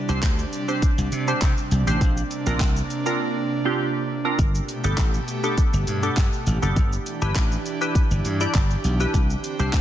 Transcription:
0.00 4.35 C3 medium
0.00 1.99 G3 medium
0.00 1.99 D4 medium
0.09 0.19 C2 loud
0.09 0.39 C4 loud
0.09 0.39 D4 medium
0.09 0.39 G4 medium
0.09 0.39 C5 loud
0.09 shaker medium
0.23 0.43 D2 loud
0.23 kick loud
0.23 clap loud
0.23 closed hi-hat medium
0.23 shaker medium
0.39 shaker medium
0.53 closed hi-hat soft
0.53 shaker medium
0.68 0.98 C4 medium
0.68 0.98 D4 medium
0.68 0.98 G4 medium
0.68 0.99 C5 loud
0.68 shaker medium
0.82 kick loud
0.82 closed hi-hat medium
0.82 shaker medium
0.98 1.08 C2 loud
0.98 shaker medium
1.12 1.32 C3 loud
1.12 closed hi-hat medium
1.12 shaker medium
1.28 1.58 C4 medium
1.28 1.58 D4 medium
1.28 1.58 G4 medium
1.28 1.58 C5 loud
1.28 shaker medium
1.42 1.53 C3 loud
1.42 kick loud
1.42 clap loud
1.42 closed hi-hat medium
1.42 shaker medium
1.58 shaker soft
1.71 1.82 C2 medium
1.71 closed hi-hat medium
1.71 shaker medium
1.87 1.97 A1 medium
1.87 2.01 C4 loud
1.87 2.01 D4 medium
1.87 2.01 G4 medium
1.87 2.01 C5 loud
1.87 shaker medium
2.01 2.21 A#1 loud
2.01 4.36 A#3 medium
2.01 4.36 D4 medium
2.01 kick loud
2.01 closed hi-hat medium
2.01 shaker medium
2.17 shaker medium
2.31 closed hi-hat medium
2.31 shaker medium
2.46 2.56 A#1 loud
2.46 2.77 C4 medium
2.46 2.77 D4 medium
2.46 2.77 F4 medium
2.46 2.77 A#4 loud
2.46 shaker medium
2.60 2.81 C2 medium
2.60 kick loud
2.60 clap loud
2.60 closed hi-hat medium
2.60 shaker medium
2.76 shaker medium
2.90 closed hi-hat soft
2.90 shaker soft
3.06 3.36 C4 medium
3.06 3.36 D4 medium
3.06 3.36 F4 medium
3.06 3.36 A#4 loud
3.06 shaker medium
3.65 3.95 C4 medium
3.65 3.95 D4 medium
3.65 3.95 F4 medium
3.65 3.96 G4 loud
4.25 4.39 C4 medium
4.25 4.39 D4 medium
4.25 4.39 F4 medium
4.25 4.39 A#4 loud
4.39 4.59 G1 loud
4.39 6.74 B2 medium
4.39 6.74 A3 medium
4.39 6.74 G4 medium
4.39 kick loud
4.39 closed hi-hat medium
4.39 shaker medium
4.55 shaker medium
4.69 closed hi-hat medium
4.69 shaker medium
4.84 4.94 G1 medium
4.84 5.14 B3 medium
4.84 5.14 D4 medium
4.84 5.14 G4 medium
4.84 5.14 A4 loud
4.84 shaker medium
4.98 5.18 A1 medium
4.98 kick loud
4.98 clap loud
4.98 closed hi-hat medium
4.98 shaker medium
5.14 shaker medium
5.28 closed hi-hat medium
5.28 shaker soft
5.43 5.74 B3 medium
5.43 5.74 D4 medium
5.43 5.74 G4 medium
5.43 5.74 A4 loud
5.43 shaker medium
5.58 kick loud
5.58 closed hi-hat medium
5.58 shaker medium
5.73 5.83 G1 loud
5.73 shaker medium
5.87 6.08 G2 loud
5.87 closed hi-hat medium
5.87 shaker medium
6.03 6.33 B3 medium
6.03 6.33 D4 medium
6.03 6.33 G4 medium
6.03 6.33 A4 loud
6.03 shaker medium
6.17 6.28 G2 loud
6.17 kick loud
6.17 clap loud
6.17 closed hi-hat medium
6.17 shaker medium
6.33 shaker soft
6.47 6.57 A1 medium
6.47 closed hi-hat medium
6.47 shaker medium
6.62 6.72 F#1 medium
6.62 6.76 B3 medium
6.62 6.76 D4 medium
6.62 6.77 G4 medium
6.62 6.77 A4 loud
6.62 shaker medium
6.76 6.97 G1 loud
6.76 9.12 E3 medium
6.76 9.12 D4 medium
6.76 9.80 G4 medium
6.76 kick loud
6.76 closed hi-hat medium
6.76 shaker medium
6.92 shaker medium
7.06 closed hi-hat medium
7.06 shaker medium
7.22 7.31 G1 medium
7.22 7.52 D4 medium
7.22 7.52 E4 medium
7.22 7.52 G4 medium
7.22 7.52 B4 loud
7.22 shaker medium
7.36 7.56 A1 medium
7.36 kick loud
7.36 clap loud
7.36 closed hi-hat medium
7.36 shaker medium
7.52 shaker medium
7.66 closed hi-hat soft
7.66 shaker medium
7.81 8.11 D4 medium
7.81 8.11 E4 medium
7.81 8.11 G4 medium
7.81 8.11 B4 loud
7.81 shaker medium
7.95 kick loud
7.95 closed hi-hat medium
7.95 shaker medium
8.11 8.21 G1 loud
8.11 shaker medium
8.25 8.45 G2 loud
8.25 closed hi-hat medium
8.25 shaker medium
8.41 8.71 D4 medium
8.41 8.71 E4 medium
8.41 8.71 G4 medium
8.41 8.71 D5 loud
8.41 shaker medium
8.55 8.75 G1 medium
8.55 kick loud
8.55 clap loud
8.55 closed hi-hat medium
8.55 shaker medium
8.70 shaker soft
8.84 9.05 B1 loud
8.84 closed hi-hat medium
8.84 shaker medium
9.00 9.14 D4 medium
9.00 9.14 E4 medium
9.00 9.14 G4 medium
9.00 9.14 B4 loud
9.00 shaker medium
9.14 9.34 C2 loud
9.14 9.80 D3 medium
9.14 9.80 C4 medium
9.14 kick loud
9.14 closed hi-hat medium
9.14 shaker medium
9.30 shaker medium
9.44 closed hi-hat medium
9.44 shaker medium
9.59 9.69 C2 medium
9.59 9.80 C4 loud
9.59 9.80 D4 medium
9.59 9.80 G4 medium
9.59 9.80 C5 loud
9.59 shaker medium
9.73 9.80 D2 loud
9.73 kick loud
9.73 clap loud
9.73 closed hi-hat medium
9.73 shaker medium

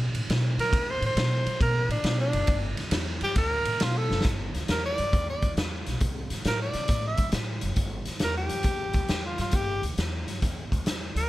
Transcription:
0.00 0.10 B2 loud
0.15 0.27 A2 medium
0.15 ride medium
0.29 0.55 B2 medium
0.29 snare loud
0.29 ride medium
0.58 0.71 D3 medium
0.58 0.92 A#4 loud
0.58 snare soft
0.58 ride medium
0.72 0.98 D2 loud
0.72 kick loud
0.72 ride medium
0.90 1.03 C5 loud
1.02 1.15 A2 loud
1.02 1.61 C5 medium
1.02 ride medium
1.16 1.42 B2 loud
1.16 snare loud
1.16 ride medium
1.46 1.59 D3 medium
1.46 ride medium
1.61 1.86 B2 loud
1.61 1.90 A#4 medium
1.61 kick loud
1.61 ride medium
1.89 2.02 A2 medium
1.89 2.19 D4 medium
1.89 ride medium
2.04 2.29 B2 medium
2.04 snare loud
2.04 ride medium
2.20 2.62 D4 loud
2.33 2.46 F#1 medium
2.33 ride medium
2.47 2.74 G1 medium
2.47 kick loud
2.47 ride medium
2.77 2.90 D2 loud
2.77 snare soft
2.77 ride medium
2.91 3.17 E2 medium
2.91 snare loud
2.91 ride loud
3.21 3.34 G2 medium
3.21 3.37 G4 loud
3.21 ride medium
3.36 3.62 D2 medium
3.36 3.84 A#4 medium
3.36 kick loud
3.36 snare soft
3.36 ride medium
3.65 3.78 A2 loud
3.65 ride medium
3.80 4.06 B2 loud
3.80 3.99 F4 medium
3.80 snare loud
3.80 ride medium
3.97 4.25 A4 medium
4.10 4.23 F#1 loud
4.10 snare medium
4.21 snare loud
4.21 closed hi-hat medium
4.25 4.50 G1 medium
4.25 kick loud
4.54 4.67 D2 medium
4.54 snare soft
4.54 closed hi-hat medium
4.68 4.94 E2 medium
4.68 4.84 A#4 medium
4.68 snare loud
4.68 closed hi-hat medium
4.85 5.27 D5 medium
4.98 5.11 G2 medium
4.98 closed hi-hat medium
5.13 5.38 E2 medium
5.13 kick loud
5.13 closed hi-hat medium
5.30 5.52 D5 medium
5.42 5.55 D2 medium
5.42 kick medium
5.42 closed hi-hat medium
5.57 5.82 E2 medium
5.57 snare loud
5.57 closed hi-hat medium
5.86 6.00 B1 medium
5.86 snare soft
5.86 closed hi-hat medium
6.00 6.27 C2 medium
6.00 kick loud
6.00 closed hi-hat medium
6.30 6.43 G2 medium
6.30 snare soft
6.30 closed hi-hat medium
6.45 6.71 A2 medium
6.45 6.61 A#4 medium
6.45 snare loud
6.45 closed hi-hat medium
6.62 7.04 D5 medium
6.73 6.87 C3 medium
6.73 snare soft
6.73 closed hi-hat medium
6.88 7.15 A2 medium
6.88 kick loud
6.88 snare soft
6.88 closed hi-hat medium
7.07 7.30 E5 medium
7.17 7.31 G2 medium
7.17 kick medium
7.17 closed hi-hat medium
7.32 7.58 A2 medium
7.32 snare loud
7.32 closed hi-hat medium
7.61 7.75 F#1 medium
7.61 closed hi-hat medium
7.76 8.03 G1 medium
7.76 kick loud
7.76 closed hi-hat medium
8.05 8.20 D2 medium
8.05 snare soft
8.05 closed hi-hat medium
8.19 8.47 E2 medium
8.19 snare loud
8.19 closed hi-hat medium
8.24 8.37 A#4 medium
8.37 9.22 G4 medium
8.49 8.64 G2 medium
8.49 closed hi-hat medium
8.63 8.90 E2 medium
8.63 kick loud
8.63 closed hi-hat medium
8.93 9.07 D2 medium
8.93 kick medium
8.93 closed hi-hat medium
9.08 9.35 E2 medium
9.08 snare loud
9.08 closed hi-hat medium
9.26 9.39 F4 medium
9.38 9.52 G2 medium
9.38 9.57 F4 medium
9.38 snare soft
9.38 closed hi-hat medium
9.51 9.79 G1 medium
9.51 9.83 G4 loud
9.51 kick loud
9.51 closed hi-hat medium
9.83 9.96 D2 medium
9.83 closed hi-hat medium
9.98 10.23 E2 medium
9.98 snare loud
9.98 closed hi-hat medium
10.26 10.39 G2 medium
10.26 snare soft
10.26 closed hi-hat medium
10.42 10.68 E2 medium
10.42 kick loud
10.42 snare soft
10.42 closed hi-hat medium
10.72 10.84 D2 medium
10.72 kick medium
10.72 closed hi-hat medium
10.86 11.11 E2 medium
10.86 snare loud
10.86 closed hi-hat medium
11.16 11.28 D2 medium
11.16 11.28 A#4 medium
11.16 closed hi-hat medium

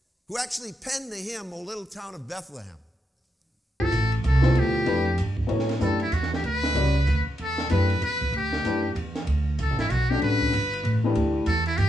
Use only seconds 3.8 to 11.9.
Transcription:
3.80 3.91 G1 medium
3.80 4.13 A4 medium
3.80 3.90 C5 medium
3.80 kick medium
3.91 4.22 A1 loud
3.91 hi-hat pedal medium
3.91 ride medium
4.12 ride soft
4.24 4.54 C2 loud
4.24 4.60 A4 medium
4.24 hi-hat pedal medium
4.24 ride medium
4.42 4.84 B2 medium
4.42 4.84 F3 medium
4.42 4.84 E4 medium
4.42 4.84 A4 medium
4.42 4.84 C5 medium
4.42 snare soft
4.55 4.86 D2 medium
4.55 5.20 G4 medium
4.55 ride medium
4.85 5.17 F2 medium
4.85 5.04 E3 medium
4.85 5.04 A3 medium
4.85 5.04 D4 medium
4.85 5.04 G4 medium
4.85 5.04 B4 medium
4.85 ride medium
5.18 5.50 G2 medium
5.18 hi-hat pedal medium
5.18 ride medium
5.37 kick medium
5.47 5.80 A2 medium
5.47 5.66 F#3 medium
5.47 5.66 B3 medium
5.47 5.66 E4 medium
5.47 5.67 A4 medium
5.47 5.67 C#5 medium
5.47 ride medium
5.59 snare soft
5.69 snare soft
5.69 ride medium
5.79 6.11 F#2 medium
5.79 5.98 E3 medium
5.79 5.98 A3 medium
5.79 5.98 D4 medium
5.79 5.98 G4 medium
5.79 6.00 A4 medium
5.79 5.99 B4 medium
5.79 hi-hat pedal medium
6.00 6.15 E4 medium
6.00 ride soft
6.12 6.43 E2 medium
6.12 6.33 F#4 medium
6.12 hi-hat pedal soft
6.12 ride medium
6.23 snare soft
6.34 6.44 G4 medium
6.34 snare soft
6.43 6.74 D2 medium
6.43 7.24 B4 loud
6.43 ride medium
6.63 snare medium
6.75 7.06 C#2 medium
6.75 6.93 G3 medium
6.75 6.93 C#4 medium
6.75 6.93 F#4 medium
6.75 6.94 B4 medium
6.75 6.94 D5 medium
6.75 ride medium
7.07 7.25 D2 medium
7.07 hi-hat pedal medium
7.07 ride medium
7.27 muted upright bass stroke soft
7.38 7.70 E2 medium
7.38 7.70 A4 medium
7.38 ride medium
7.58 snare soft
7.69 8.01 F#2 medium
7.69 7.88 E3 medium
7.69 7.88 A3 medium
7.69 7.88 D4 medium
7.69 7.88 G4 medium
7.69 8.00 B4 medium
7.69 7.89 B4 medium
7.69 hi-hat pedal medium
7.69 ride medium
7.90 ride soft
8.01 8.32 E2 medium
8.01 8.32 B4 medium
8.01 hi-hat pedal medium
8.01 ride medium
8.21 kick medium
8.21 ride soft
8.33 8.63 D2 medium
8.33 ride medium
8.37 8.94 G4 medium
8.53 snare soft
8.64 8.95 F#2 medium
8.64 8.82 E3 medium
8.64 8.82 A3 medium
8.64 8.83 D4 medium
8.64 8.83 G4 medium
8.64 8.83 B4 medium
8.64 hi-hat pedal medium
8.64 ride medium
8.95 9.26 E2 medium
8.95 ride medium
9.16 snare soft
9.16 ride soft
9.27 9.58 D2 medium
9.27 ride medium
9.59 9.70 C#2 medium
9.59 9.79 A4 medium
9.59 hi-hat pedal medium
9.59 ride medium
9.70 9.80 A1 medium
9.79 9.89 G1 medium
9.79 9.92 E4 medium
9.79 snare soft
9.79 ride soft
9.90 10.21 B1 medium
9.90 10.11 F#4 medium
9.90 hi-hat pedal medium
9.90 ride medium
10.10 10.51 D3 medium
10.10 10.51 G3 medium
10.10 10.51 C#4 medium
10.10 10.52 F#4 medium
10.10 10.22 G4 medium
10.10 10.52 A4 medium
10.22 10.52 A1 medium
10.22 11.01 B4 loud
10.22 ride medium
10.41 kick medium
10.52 10.83 G1 medium
10.52 hi-hat pedal medium
10.52 ride medium
10.73 ride medium
10.83 11.14 A1 medium
10.83 ride medium
11.04 11.45 E3 medium
11.04 11.45 A3 medium
11.04 11.45 D4 medium
11.04 11.45 G4 medium
11.04 11.46 B4 medium
11.15 11.46 D2 medium
11.15 ride medium
11.46 11.77 E2 medium
11.46 11.66 A4 medium
11.46 hi-hat pedal medium
11.46 ride medium
11.66 11.79 E4 medium
11.66 ride soft
11.77 11.88 G2 medium
11.77 11.88 G4 medium
11.77 hi-hat pedal soft
11.77 ride medium

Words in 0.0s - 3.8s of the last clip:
who actually penned the hymn, O Little Town of Bethlehem.